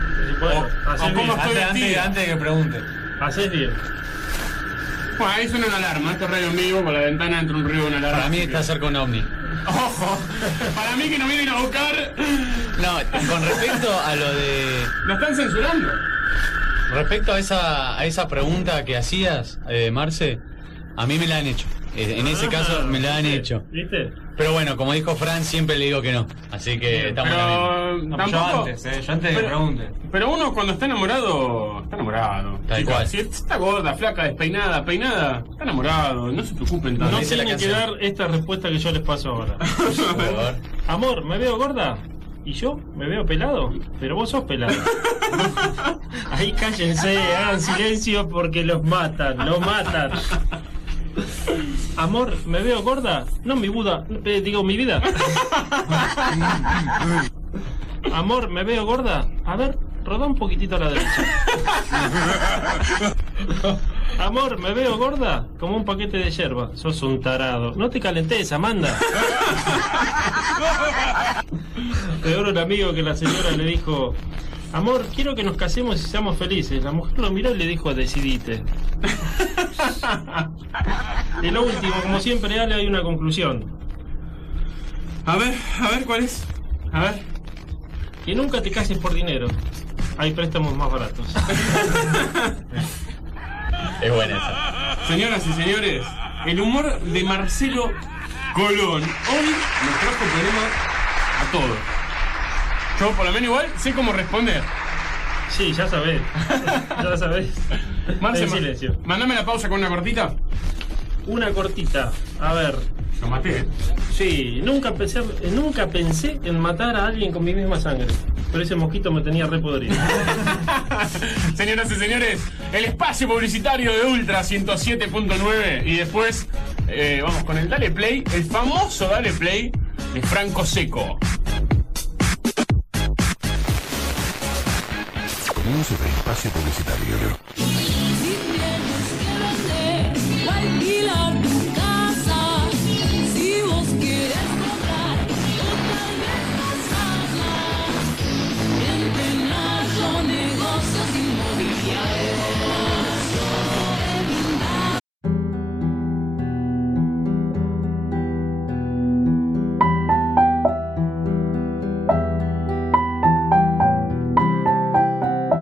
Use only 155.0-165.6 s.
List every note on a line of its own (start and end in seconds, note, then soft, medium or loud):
155.24 157.54 E2 soft
155.24 157.25 G3 soft
155.53 156.38 B3 soft
155.81 156.95 E3 soft
155.81 158.11 G4 soft
156.38 156.96 B2 soft
156.38 157.82 B3 soft
156.96 158.11 E3 soft
157.25 157.54 G3 soft
157.54 159.81 E2 soft
157.54 159.53 G3 soft
157.83 158.68 B3 soft
158.11 159.25 E3 soft
158.11 159.79 G4 soft
158.68 159.25 B2 soft
158.68 160.10 B3 soft
159.26 159.79 E3 soft
159.55 161.24 G3 soft
159.81 162.09 E2 medium
159.81 160.40 G4 soft
159.81 160.11 B5 medium
160.09 160.68 B3 soft
160.09 160.39 A5 medium
160.37 162.11 G4 soft
160.37 160.68 G5 medium
160.65 161.53 B3 soft
160.65 161.76 E5 medium
160.96 163.24 E3 soft
161.26 161.82 G3 soft
161.54 162.39 B3 soft
161.82 163.53 G3 soft
162.09 164.38 E2 medium
162.09 162.68 G4 soft
162.09 162.91 E5 medium
162.40 162.96 B3 soft
162.69 164.41 G4 medium
162.94 164.39 B3 soft
162.94 163.21 B5 medium
163.23 164.39 E3 soft
163.23 163.53 A5 medium
163.52 164.39 G3 soft
163.52 163.79 G5 medium
163.80 164.09 A2 soft
163.80 164.20 G5 medium
164.10 164.38 B2 soft
164.37 165.52 C3 medium
164.37 165.51 E3 soft
164.37 165.61 G3 soft
164.37 164.67 C4 soft
164.37 164.67 B5 medium
164.41 164.95 E4 medium
164.66 165.23 C4 soft
164.66 164.95 A5 medium
164.94 165.61 E4 medium
164.94 165.24 G5 medium
165.22 165.61 C4 soft
165.22 165.52 F#5 medium
165.51 165.61 E3 medium
165.51 165.61 E5 medium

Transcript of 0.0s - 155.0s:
Bueno, O- cómo bien. estoy Antes, antes, vestida. antes de que pregunte. Haces bien. Bueno, ahí suena una alarma. Esto es radio en vivo, con la ventana entra un de una alarma. Para mí está cerca un ovni. Ojo, para mí que nos vienen a buscar. No, con respecto a lo de. Lo están censurando. Respecto a esa, a esa pregunta que hacías, eh, Marce, a mí me la han hecho. Eh, En ese Ah, caso me la han ¿viste? hecho. ¿Viste? Pero bueno, como dijo Fran, siempre le digo que no. Así que estamos en la Pero misma. tampoco. eh, yo antes de que pero, pregunte. pero uno cuando está enamorado, está enamorado. Tal Chicos, cual. Si está gorda, flaca, despeinada, peinada, está enamorado. No se preocupen tanto. No tienen que dar esta respuesta que yo les paso ahora. Amor, ¿me veo gorda? ¿Y yo? ¿Me veo pelado? Pero vos sos pelado. Ahí cállense, hagan silencio porque los matan, los matan. Amor, ¿me veo gorda? No, mi Buda, eh, digo mi vida. Amor, ¿me veo gorda? A ver, roda un poquitito a la derecha. Amor, ¿me veo gorda? Como un paquete de yerba. Sos un tarado. No te calentes, Amanda. Peor un amigo que la señora le dijo, amor, quiero que nos casemos y seamos felices. La mujer lo miró y le dijo, decidite. Y lo último, como siempre, Ale, hay una conclusión. A ver, a ver, ¿cuál es? A ver. Que nunca te cases por dinero. Hay préstamos más baratos. Es buena esa. Señoras y señores, el humor de Marcelo Colón hoy nos trajo problemas a todos. Yo por lo menos igual sé cómo responder. Sí, ya sabés. Ya sabés. Marce, En silencio. Mandame la pausa con una cortita. Una cortita. A ver. Lo maté. Sí, nunca pensé, nunca pensé en matar a alguien con mi misma sangre. Pero ese mosquito me tenía re podrido. Señoras y señores, el espacio publicitario de Ultra 107.9 y después eh, vamos con el Dale Play, el famoso Dale Play de Franco Seco. Comienzo de espacio publicitario.